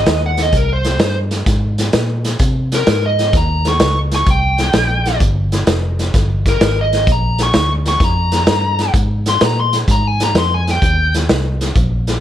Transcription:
Already playing: D#5
0.06 D#2, snare, closed hi-hat
0.26 F#5
0.37 snare, closed hi-hat
0.42 D#5
0.53 C2, kick, closed hi-hat
0.57 A#4
0.73 C5
0.84 snare, closed hi-hat
0.99 G2, snare, closed hi-hat
1.31 snare, closed hi-hat
1.46 G#2, kick, snare, closed hi-hat
1.78 snare, closed hi-hat
1.93 A#2, snare, closed hi-hat
2.25 snare, closed hi-hat
2.39 C3, kick, closed hi-hat
2.72 A#4, snare, closed hi-hat
2.87 G#2, snare, closed hi-hat
3.06 D#5
3.19 snare, closed hi-hat
3.33 D#2 A#5, kick, snare, closed hi-hat
3.65 snare, closed hi-hat
3.69 C#6
3.80 C#2, snare, closed hi-hat
4.12 C#6, snare, closed hi-hat
4.26 C2, kick, closed hi-hat
4.30 G5
4.58 snare, closed hi-hat
4.73 A#1, snare, closed hi-hat
5.06 snare, closed hi-hat
5.20 G1, kick, closed hi-hat
5.52 snare, closed hi-hat
5.67 F1, snare, closed hi-hat
5.99 snare, closed hi-hat
6.14 G1, kick, snare, closed hi-hat
6.46 A#4, kick, snare, closed hi-hat
6.61 G#1, snare, closed hi-hat
6.81 D#5
6.93 snare, closed hi-hat
7.07 A#1, kick, closed hi-hat
7.12 A#5
7.38 snare, closed hi-hat
7.43 C#6
7.54 D2, snare, closed hi-hat
7.86 C#6, snare, closed hi-hat
8.00 F2 A#5, kick, snare, closed hi-hat
8.32 snare, closed hi-hat
8.47 G2, snare, closed hi-hat
8.79 snare, closed hi-hat
8.94 G#2, kick, closed hi-hat
9.26 C6, snare, closed hi-hat
9.41 A#2, snare, closed hi-hat
9.45 A#5
9.60 C6
9.73 snare, closed hi-hat
9.88 G#2 A#5, kick, closed hi-hat
10.07 G#5
10.20 A#5, snare, closed hi-hat
10.35 F2, snare, closed hi-hat
10.39 C6
10.54 G#5
10.68 G5, snare, closed hi-hat
10.82 D#2, kick, closed hi-hat
11.14 snare, closed hi-hat
11.29 C2, snare, closed hi-hat
11.61 snare, closed hi-hat
11.75 A#1, kick, closed hi-hat
12.07 snare, closed hi-hat

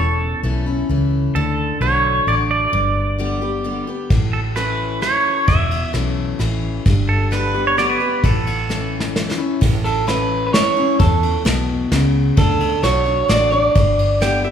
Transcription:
Already playing: E1 A4
0.00 E2
0.43 B1 E3 A3 C#4 E4
0.66 C#4 E4
0.89 C#2 E3 A3 C#4 E4
1.35 D2 D3 A4
1.81 B1 D3 A3 D4 F#4 C#5
2.27 A1 D3 A3 D4 F#4 D5
2.51 D5
2.72 G1 G2
3.19 D3 G3 B3 G4
3.41 B3 G4
3.64 D3 G3 B3 G4
3.87 B3 G4
4.10 A1 A2, kick, ride
4.33 A4
4.56 E3 A3 C#4 E4 B4, cross-stick, ride
5.02 E3 A3 C#4 E4 C#5, cross-stick, ride
5.48 E1 E2 E5, kick, ride
5.71 ride
5.93 B1 E3 A3 C#4 E4, cross-stick, ride
6.39 A1 E3 A3 C#4 E4, cross-stick, ride
6.86 G1 G2, kick, ride
7.09 A4
7.31 D3 G3 B3 G4 B4, cross-stick, ride
7.54 B3 G4
7.67 C#5
7.77 D3 G3 B3 G4 D5, cross-stick, ride
7.89 B4
8.00 B3 G4
8.24 A1 A2 A4, kick, ride
8.47 ride
8.69 E3 A3 C#4 E4, snare
9.00 snare
9.16 E3 A3 C#4 E4, snare
9.31 snare
9.38 C#4 E4
9.61 A1 A2, kick, crash
9.84 A4, ride
10.07 E3 A3 C#4 E4 B4, snare, ride
10.47 B4
10.53 E3 A3 C#4 E4 C#5, snare, ride
10.77 C#4 E4
10.99 E2 A4, kick, ride
11.23 ride
11.45 B1 B2, snare, ride
11.91 C#2 C#3, snare, ride
12.37 D2 D3 A4, kick, ride
12.60 ride
12.83 B1 D3 A3 D4 F#4 C#5, snare, ride
13.06 D4 F#4
13.29 A1 D3 A3 D4 F#4 D5, snare, ride
13.51 D4 F#4 D5
13.75 G1 G2, kick, ride
13.99 ride
14.21 D3 G3 B3 G4 G5, snare, ride
14.44 B3 G4 E5

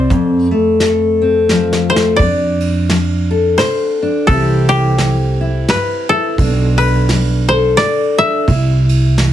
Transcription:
Already playing: C4 C5 D5
0.10 F2, kick, closed hi-hat
0.51 A3
0.80 A4, snare, closed hi-hat
1.22 C4
1.49 F3, snare
1.73 snare
1.90 A3 C5
1.96 snare
2.16 F2 D4 D5, kick, ride
2.60 ride
2.89 F3, snare, ride
3.31 A4
3.58 C3 C5, snare, ride
4.02 D4
4.27 C2 C3 E3 C4 A4, kick, ride
4.31 E4 G4
4.69 G4, ride
4.98 E3, snare, ride
5.41 E4
5.68 G2 B4, snare, ride
6.09 E4 A4
6.38 B1 B2 D4, kick, ride
6.78 B4, ride
7.09 G3, snare, ride
7.49 A4 C5
7.77 B2 D5, snare, ride
8.18 D4 E5
8.48 C2 C3 E4, kick, ride
8.89 ride
9.18 E3, snare, ride

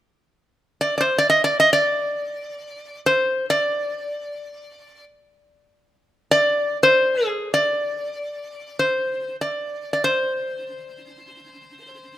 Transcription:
0.81 D5
0.98 C5 D5
1.18 D5
1.30 D#5
1.44 D5
1.60 D#5
1.73 D5
3.06 C5
3.50 D5
6.31 D5
6.83 C5
7.28 G#4
7.54 D5
8.79 C5
9.41 D5
9.93 D5
10.04 C5

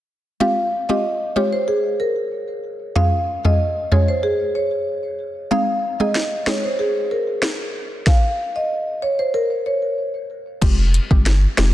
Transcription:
0.40 G#3 C4 F4 G4 F5
0.89 G#3 C4 F4 G4 D#5
1.36 G#3 C4 F4 G4 C#5
1.53 C5
1.68 G#4
2.00 A#4
2.96 F2 G#3 C#4 F4 G#4 F5
3.45 F2 G#3 C#4 F4 G#4 D#5
3.92 F2 G#3 C#4 F4 G#4 C#5
4.08 C5
4.23 G#4
4.55 C#5
5.51 G#3 C4 D#4 G#4 F5
6.00 G#3 C4 D#4 G#4 D#5
6.15 snare
6.46 G#3 C4 D#4 G#4 C#5, cross-stick, snare
6.64 C5
6.79 G#4
7.11 A#4
7.42 cross-stick, snare
8.07 F5, kick, snare
8.56 D#5
9.02 C#5
9.19 C5
9.34 A#4
9.66 C#5
10.62 F1 G#3 C4 F4 G4, kick, closed hi-hat, crash
10.94 closed hi-hat
11.11 G1 G#3 C4 F4 G4, kick
11.26 snare, closed hi-hat
11.57 F1 G#3 C4 F4 G4, cross-stick, snare, closed hi-hat

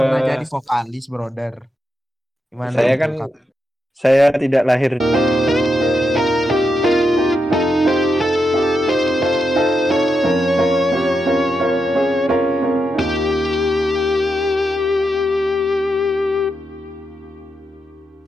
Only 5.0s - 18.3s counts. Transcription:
Already playing: D#2 A#2 D#4 F4 G4 A#4
5.13 D#4 F4 G4 C5
5.47 D#4 F4 G4 C5
5.80 D#4 F4 A#4
6.14 D#4 F4 A#4
6.49 D#4 F4 G4
6.83 D#4 F4 A#4
7.16 D#4 F4 G4
7.51 F2 C3 D#4 F4 A4
7.85 D#4 F4 G4 C5
8.20 D#4 F4 A4
8.53 D#4 F4 G4
8.87 D#4 F4 G4 C5
9.21 D#4 F4 A4 C5
9.55 D#4 F4 A4
9.89 D#4 F4 A4 C#5
10.23 F2 F3 C#4 F4 A#4
10.58 C#4 F4 A#4
10.92 C#4 F4 G4
11.26 C#4 F4 A#4
11.60 C#4 F4 A#4
11.95 C#4 F4 G#4
12.29 C#4 F4 A#4
12.62 C#4 F4 A#4
12.94 D#2 D#4 F4
12.99 G4

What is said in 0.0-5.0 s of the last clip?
pernah jadi vokalis brother gimana Saya kan? Saya tidak lahir